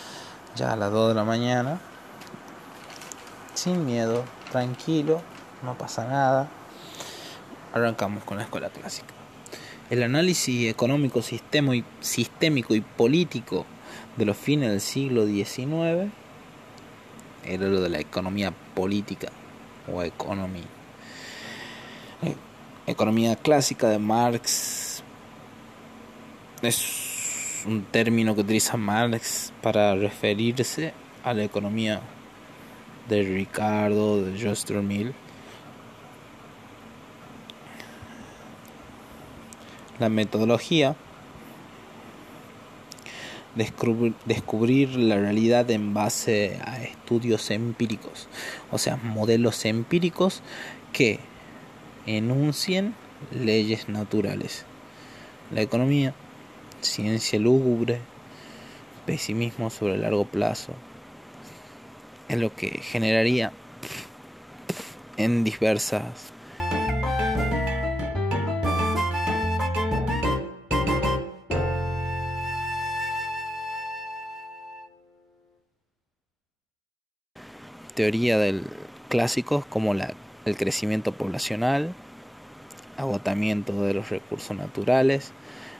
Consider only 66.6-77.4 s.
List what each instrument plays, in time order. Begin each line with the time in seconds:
Already playing: fingered electric bass F2, flute A5
66.71 upright piano A3 A4 A5, high conga, low timbale, low agogo, claves
66.87 fingered electric bass C2, flute F5, high conga
67.02 upright piano C4 C5 C6, flute G5, high conga, low agogo
67.18 upright piano A3 A4 A5, high conga, low agogo, claves
67.35 fingered electric bass C2, flute F5, high conga, low timbale
67.51 upright piano A#3 A#4 A#5, flute E5, high conga, low agogo
67.67 high conga, low agogo, claves
67.83 upright piano E4 E5 E6, high conga
67.99 high conga, low timbale, low agogo
68.15 fingered electric bass G2, upright piano G3 G4 G5, high conga
68.31 upright piano A#3 A#4 A#5, high conga, low conga, low agogo, claves
68.47 upright piano E4 E5 E6, high conga
68.63 fingered electric bass F2, flute D6, high conga, low timbale, low agogo
68.79 upright piano A3 A4 A5, high conga, low agogo, claves
68.95 upright piano F3 F4 F5, flute C6, high conga
69.11 flute A5, high conga, low agogo
69.27 upright piano A3 A4 A5, high conga, low timbale, low agogo, claves
69.43 fingered electric bass F2, high conga
69.59 upright piano C4 C5 C6, flute A5, high conga, low agogo
69.75 upright piano A3 A4 A5, flute C6, high conga, low agogo, claves
69.91 fingered electric bass C2, flute A5, high conga, low timbale
70.07 upright piano A#3 A#4 A#5, flute A#5, high conga, low agogo
70.23 fingered electric bass C2, upright piano G4 A#4 C5, flute C6, high conga, high timbale, claves
70.71 fingered electric bass C2, upright piano G4 A#4 C5, flute C6, high conga, high timbale, claves
70.87 fingered electric bass C2, upright piano G4 A#4 C5, flute C6, high conga, high timbale, claves
71.02 fingered electric bass C2, upright piano G4 A#4 C5, flute C6, high conga, high timbale, claves
71.50 fingered electric bass F1, upright piano F3 C4 F4 A4 C5 F5, flute A5, low conga, low timbale, claves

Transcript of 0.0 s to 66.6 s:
ya a las 2 de la mañana sin miedo tranquilo no pasa nada arrancamos con la escuela clásica. El análisis económico sistémico y político de los fines del siglo XIX era lo de la economía política o economía eh, economía clásica de Marx. Es un término que utiliza Marx para referirse a la economía de Ricardo, de Justin Mill. La metodología descubrir, descubrir la realidad en base a estudios empíricos, o sea, modelos empíricos que enuncien leyes naturales. La economía ciencia lúgubre, pesimismo sobre el largo plazo, es lo que generaría en diversas